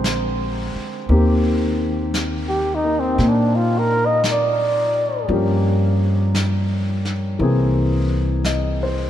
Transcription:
Already playing: A#1 D3 G#3 C4 G4
0.04 brush sweep, snare, hi-hat pedal
0.75 muted upright bass stroke
1.09 D#2 D#3 A#3 C4 G4, brush sweep
2.14 brush sweep, snare, hi-hat pedal
2.49 G4
2.75 D#4
2.84 A#3 D#4
3.00 C4
3.18 A#2, brush sweep, snare
3.29 D4
3.56 F4
3.79 A#4
4.06 D#5
4.24 brush sweep, snare, hi-hat pedal
4.31 D5
5.29 G2 F3 A#3 C#4 G4, brush sweep
6.35 brush sweep, snare, hi-hat pedal
7.05 snare
7.39 C2 E3 A#3 C4, brush sweep
7.43 G#4
8.44 D#5, brush sweep, snare, hi-hat pedal
8.83 C5

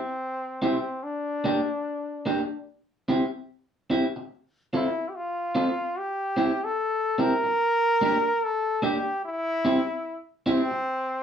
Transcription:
Already playing: C4
0.62 C4 E4 G4
1.04 D4
1.44 A#3 D4 G4
2.26 A#3 D4 G4
3.08 C4 E4 G4
3.90 C4 E4 G4
4.16 muted clean electric guitar stroke
4.73 C4 E4 F4 A4
5.09 G4
5.17 F4
5.55 C4 F4 A4
5.98 G4
6.37 C4 E4 G4
6.64 A4
7.18 C4 E4 G4 A#4
7.44 muted clean electric guitar stroke
8.01 A#3 D4 G4
8.44 A4
8.82 A#3 D4 G4
9.25 E4
9.65 C4 E4 G4
10.46 C4 E4 G4
10.71 muted clean electric guitar stroke

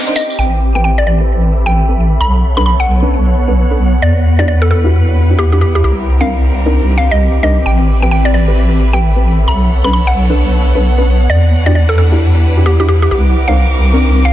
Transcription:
Already playing: C4 G4 A#4 D#5 D6
0.07 D4 D#4 A#4 C5, closed hi-hat
0.16 D#5, open hi-hat, tambourine
0.30 tambourine
0.39 A1 C4 E4 G4 A4 B4 G5
0.54 E5
0.75 C4 G4 A4 B4 G5
0.83 G5 B5
0.98 D5
1.07 D5
1.21 C4 G4 A4 B4
1.66 C4 G4 A4 B4 G5
1.89 C4 G4 A4 B4
2.20 B1 B3 A4 C#5 F#5 B5
2.51 C#5
2.57 C#4 D4 A4 B4 B5
2.66 B5
2.80 F#5
3.02 C#4 D4 A4 B4
3.48 C#4 D4 A4 B4
3.71 C#4 D4 A4 B4
4.02 E2 G3 E4 B4 D5
4.27 B4
4.39 D4 E4 F#4 G4 D5
4.48 D5 F#5
4.62 A4
4.71 A4
4.84 D4 E4 F#4 G4
5.30 D4 E4 F#4 G4
5.39 G4
5.52 D4 E4 F#4 G4
5.61 G4
5.75 G4
5.84 C2 C4 G4 A#4
5.94 G4
6.21 C4 D4 D#4 A#4 F5
6.32 D6
6.66 C4 D4 D#4 A#4
6.98 F5
7.11 D#5
7.43 C4 D4 D#4 A#4 D#5
7.66 A1 C4 E4 A4 B4 G5
7.82 E5 B5
8.02 C4 G4 A4 B4 G5
8.11 G5
8.25 D5
8.34 D5
8.48 C4 G4 A4 B4
8.93 C4 G4 A4 B4 G5
9.16 C4 G4 A4 B4
9.48 B1 B3 A4 C#5 F#5 B5
9.67 C#5
9.84 C#4 D4 A4 B4 B5
9.93 B5
10.07 F#5
10.30 C#4 D4 A4 B4
10.75 C#4 D4 A4 B4
10.98 C#4 D4 A4 B4
11.29 E2 G3 D4 E4 B4 D5
11.58 B4
11.66 D4 E4 F#4 G4 D5
11.75 D5
11.89 A4 F#5
11.98 A4
12.12 D4 E4 F#4 G4
12.57 D4 E4 F#4 G4
12.66 G4
12.80 D4 E4 F#4 G4
12.89 G4
13.02 G4
13.11 C2 C4 G4 A#4 D6
13.20 D6
13.36 G4
13.48 C4 D4 D#4 A#4 F5
13.93 C4 D4 D#4 A#4
14.25 F5

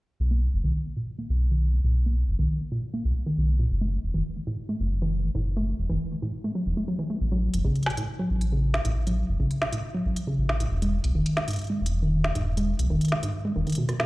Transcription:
0.20 B1
0.31 A#3
0.53 F#1 F#3
0.64 B1 D#3
0.86 B2
0.97 A#2
1.18 A#3
1.29 B1
1.40 F#3
1.51 D#3
1.73 B2
1.84 B1 A#2
2.06 A#3
2.28 F#1 F#3
2.39 B1 D#3
2.61 B2
2.72 A#2
2.94 A#3
3.05 B1
3.16 F#3
3.27 D#3
3.37 B1
3.48 B2
3.59 A#2
3.70 F#1
3.81 A3
4.03 E1 F#3
4.14 F#1 E3
4.36 C#3
4.47 A2
4.69 A3
4.80 F#1
4.91 F#3
5.02 E3
5.24 C#3
5.35 F#1 A2
5.57 A3
5.78 E1 F#3
5.89 F#1 E3
6.11 C#3
6.22 A2
6.44 A3
6.55 F#3
6.66 E1 E3
6.77 A3
6.88 F#3
6.99 E3
7.10 A3
7.21 A1
7.32 F#3
7.54 F#1 E3, closed hi-hat
7.64 A1 C#3
7.76 closed hi-hat
7.83 B2, snare, closed hi-hat
7.90 closed hi-hat
7.97 A2, closed hi-hat
8.19 F#3
8.30 A1
8.41 E3, closed hi-hat
8.52 C#3
8.74 B2, snare
8.85 A1 A2, closed hi-hat
9.07 F#3, closed hi-hat
9.29 F#1 E3
9.40 A1 C#3
9.51 closed hi-hat
9.62 B2, snare
9.73 A2, closed hi-hat
9.94 F#3
10.05 A1
10.16 E3, closed hi-hat
10.27 C#3
10.38 A1
10.49 B2, snare
10.60 A2, closed hi-hat
10.71 E1
10.82 G#3, closed hi-hat
11.04 B1 E3, closed hi-hat
11.15 E1 D#3
11.26 closed hi-hat
11.37 B2, snare
11.48 G#2, closed hi-hat
11.51 closed hi-hat
11.53 closed hi-hat
11.56 closed hi-hat
11.59 closed hi-hat
11.61 closed hi-hat
11.64 closed hi-hat
11.67 G#3, closed hi-hat
11.81 E1
11.86 closed hi-hat
11.92 E3
12.03 D#3
12.24 B2, snare
12.35 E1 G#2, closed hi-hat
12.57 G#3, closed hi-hat
12.79 B1 E3, closed hi-hat
12.90 E1 D#3
13.01 closed hi-hat
13.05 closed hi-hat
13.08 B2, snare, closed hi-hat
13.23 G#2, closed hi-hat
13.45 G#3
13.56 E1 D#3
13.67 D#3, closed hi-hat
13.70 closed hi-hat
13.72 closed hi-hat
13.75 B2, closed hi-hat
13.89 B2, cross-stick, closed hi-hat
14.00 B2, cross-stick, snare

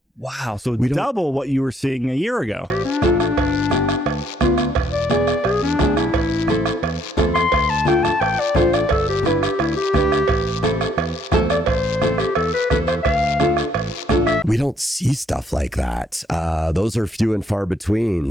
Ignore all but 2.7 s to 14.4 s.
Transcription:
Already playing: G4
2.70 A1
2.85 D4
3.02 A1 D4 F4 A4, bombo low, bombo rim, high conga, low conga, low timbale, short guiro
3.20 D4, bombo rim, short guiro
3.37 G1, bombo low, bombo rim, cowbell, high conga, long guiro
3.70 B3 D4 G4, bombo rim, high conga, short guiro
3.89 bombo rim, short guiro
4.06 D2, bombo rim, cowbell, high conga, long guiro
4.40 D2 B3 D4 F4, bombo low, bombo rim, high conga, short guiro
4.58 bombo rim, short guiro
4.75 E1, bombo low, bombo rim, cowbell, high conga, long guiro
4.93 D5
5.09 B3 E4 G#4 D5, bombo rim, high conga, short guiro
5.27 bombo rim, short guiro
5.44 B1 G#4, bombo rim, cowbell, high conga, long guiro
5.62 E2 D4
5.79 D2 B3 E4 G#4, bombo low, bombo rim, high conga, low conga, low timbale, short guiro
5.97 B1 E4, bombo rim, short guiro
6.14 A1, bombo low, bombo rim, cowbell, high conga, long guiro
6.47 C4 E4 A4, bombo rim, high conga, short guiro
6.66 bombo rim, short guiro
6.83 E2, bombo rim, cowbell, high conga, long guiro
7.17 E2 C4 E4 A4, bombo low, bombo rim, high conga, low timbale, short guiro
7.34 C6, bombo rim, short guiro
7.51 D2, bombo low, bombo rim, cowbell, high conga, long guiro
7.70 A5
7.85 D4 F4 A4 G5, bombo rim, high conga, short guiro
8.03 A5, bombo rim, low conga, short guiro
8.20 A1 G5, bombo rim, cowbell, high conga, long guiro
8.40 D5
8.55 A1 D4 F4 A4 C5, bombo low, bombo rim, high conga, low conga, short guiro
8.73 D5, bombo rim, short guiro
8.89 G1 A4, bombo low, bombo rim, cowbell, high conga, long guiro
9.09 G4
9.23 D4 E4 G4 B4, bombo rim, high conga, short guiro
9.43 G4, bombo rim, short guiro
9.59 D2 E4, bombo rim, cowbell, high conga, long guiro
9.77 G4
9.94 D2 D4 G4 B4, bombo low, bombo rim, high conga, short guiro
10.12 bombo rim, short guiro
10.28 A1, bombo low, bombo rim, cowbell, high conga, long guiro
10.62 C4 E4 A4, bombo rim, high conga, short guiro
10.81 bombo rim, short guiro
10.97 E2, bombo rim, cowbell, high conga, long guiro
11.32 E2 C4 E4 A4, bombo low, bombo rim, high conga, low conga, low timbale, short guiro
11.50 D5, bombo rim, short guiro
11.66 A1 C5, bombo low, bombo rim, cowbell, high conga, long guiro
12.02 C4 E4 A4, bombo rim, high conga, short guiro
12.18 G4, bombo rim, short guiro
12.35 E2 A4, bombo rim, cowbell, high conga, long guiro
12.54 B4
12.70 E2 C4 E4 A4 B4, bombo low, bombo rim, high conga, short guiro
12.87 C5, bombo rim, short guiro
13.03 D2 F5, bombo low, bombo rim, cowbell, high conga, long guiro
13.39 D4 F4 A4, bombo rim, high conga, short guiro
13.57 bombo rim, short guiro
13.74 A1, bombo rim, cowbell, long guiro
14.09 A1 D4 F4 A4, bombo low, bombo rim, high conga, low conga, low timbale, short guiro
14.26 E5, bombo rim, short guiro

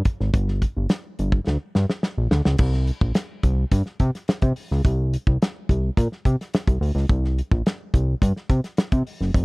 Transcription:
0.05 kick, closed hi-hat
0.20 G#1, snare
0.34 G1, kick, closed hi-hat
0.48 snare
0.62 kick, closed hi-hat
0.77 G1
0.89 snare, closed hi-hat
1.19 G1, closed hi-hat
1.32 kick
1.47 D2, snare
1.75 G2, snare
1.90 snare
2.03 snare
2.17 A#1
2.31 D2, snare
2.45 C#2, snare
2.58 C2, kick, crash
2.74 snare
2.87 closed hi-hat
3.01 A#1, kick
3.15 snare, closed hi-hat
3.43 C2, kick, closed hi-hat
3.72 G2, kick, closed hi-hat
3.86 snare
4.00 C3, kick, closed hi-hat
4.15 snare, closed hi-hat
4.28 snare, closed hi-hat
4.42 C3, kick, closed hi-hat
4.56 open hi-hat
4.71 C#2, snare
4.85 C2, kick, closed hi-hat
5.14 closed hi-hat
5.27 C2, kick
5.42 snare, closed hi-hat
5.69 C2, kick, closed hi-hat
5.97 A#2, kick, closed hi-hat
6.12 snare
6.25 C3, kick, closed hi-hat
6.41 snare, closed hi-hat
6.54 snare, closed hi-hat
6.67 C2, kick, closed hi-hat
6.81 D2, open hi-hat
6.95 C#2, snare
7.09 C2, kick, closed hi-hat
7.24 snare
7.38 closed hi-hat
7.51 A#1, kick
7.66 snare, closed hi-hat
7.94 C2, kick, closed hi-hat
8.22 G2, kick, closed hi-hat
8.36 snare
8.50 C3, kick, closed hi-hat
8.64 snare, closed hi-hat
8.77 snare, closed hi-hat
8.92 C3, kick, closed hi-hat
9.07 open hi-hat
9.21 F#1, snare
9.34 F1, kick, closed hi-hat

